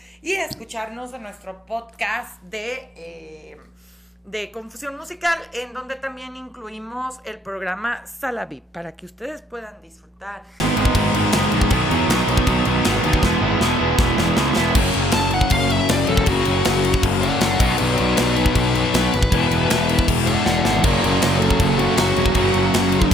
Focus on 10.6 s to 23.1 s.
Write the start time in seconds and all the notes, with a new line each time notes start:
Already playing: G#2 D#3 G#3 B3
10.60 B3 D#4
10.76 G#1 G#2 D#3 G#3 B3 D#4, crash
10.85 kick
10.95 G#1 G#2 D#3 G#3 B3 D#4, kick, crash
11.13 G#1 G#2 D#3 G#3 B3 D#4, crash
11.33 F#1 G#2 D#3 G#3 B3 D#4, snare, crash
11.52 A#1 G#2 D#3 G#3 B3 D#4, crash
11.61 kick
11.70 B1 B2 D#3 F#3 B3 D#4, kick, crash
11.89 E2 B2 D#3 F#3 B3 D#4, crash
12.08 B1 B2 D#3 F#3 B3 D#4, snare, crash
12.28 B1 B2 D#3 F#3 B3 D#4, crash
12.37 kick
12.47 B1 B2 D#3 F#3 B3 D#4, kick, crash
12.65 B1 B2 D#3 F#3 B3 D#4, crash
12.85 G#1 B2 D#3 F#3 B3 D#4, snare, crash
13.03 D#2 B2 D#3 F#3 B3 D#4, crash
13.13 kick
13.22 E1 E2 B2 E3 G#3 B3 E4, kick, snare
13.40 G#1 E2 B2 E3 G#3 B3 E4
13.60 E1 E2 B2 E3 G#3 B3 E4, snare
13.78 E1 E2 B2 E3 G#3 B3 E4
13.97 E1 E2 B2 E3 G#3 B3 E4, kick, snare
14.16 E1 E2 B2 E3 G#3 B3 E4, snare
14.36 C#2 E2 B2 E3 G#3 B3 E4, snare
14.55 E1 E2 B2 E3 G#3 B3 E4, snare
14.72 F#1 F#2 C#3 F#3 A#3, kick, crash
14.77 C#4
14.94 F#1, crash
15.12 F#1 A5, snare, crash
15.31 F#5, crash
15.41 kick
15.50 F#1 F5, kick, crash
15.70 E5, crash
15.89 F#1 D5, snare, crash
16.07 E1 F#3 A#3 C#4 A4, crash
16.11 F#2 C#3
16.17 kick
16.26 F#1 F#2 C#3 F#4, kick, crash
16.31 F#3 A#3 C#4
16.45 F#1, crash
16.65 F#1, snare, crash
16.85 crash
16.94 kick
17.03 F#1, kick, crash
17.21 D5 F#5, crash
17.41 F#1 D5 F#5, snare, crash
17.59 B1 B2 F#3 B3 D#4 D#5 F#5, kick, crash
17.78 B4 D5, crash
17.82 B1
17.98 B1 B4 D5, crash
18.17 B1 B4 D5, snare, crash
18.35 D#4 B4, crash
18.46 kick
18.54 B1 D#4 B4, kick, crash
18.74 D#4 B4, crash
18.93 B1 B2 F#3 B3 B4, snare, crash
18.97 D#4
19.14 G#1, crash
19.23 kick
19.31 E1 E2 B2 E3 G#3 B3 E4, kick, crash
19.51 E1, crash
19.69 E1, snare, crash
19.89 crash
19.99 kick
20.08 E1, kick, crash
20.27 D5 F#5, crash
20.44 E1 D5 F#5, snare
20.64 G#1 G#3 B3 E4 D5 F#5, snare
20.69 E3
20.84 F#1 F#2 C#3 F#3 A#4 D5, kick, crash
20.88 A#3 C#4
21.02 F#1 A#4 D5, crash
21.22 F#1 A#4 D5, snare, crash
21.39 F#4 A4, crash
21.51 kick
21.60 F#1 F#4 A4, kick, crash
21.78 F#2 C#3 F#3 A#3 C#4 F#4 A4, crash
21.96 F#1 F#2 C#3 F#3 A#3 F#4, snare, crash
22.00 C#4
22.16 E1 F#2 C#3 F#3 A#3 C#4, crash
22.26 kick
22.35 F#1 F#2 C#3 F#3 A#3 C#4, kick, crash
22.54 F#1, crash
22.74 F#1, snare, crash
22.92 crash
23.02 kick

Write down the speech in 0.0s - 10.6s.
y escucharnos en nuestro podcast de... Eh, de Confusión Musical, en donde también incluimos el programa Salavi, para que ustedes puedan disfrutar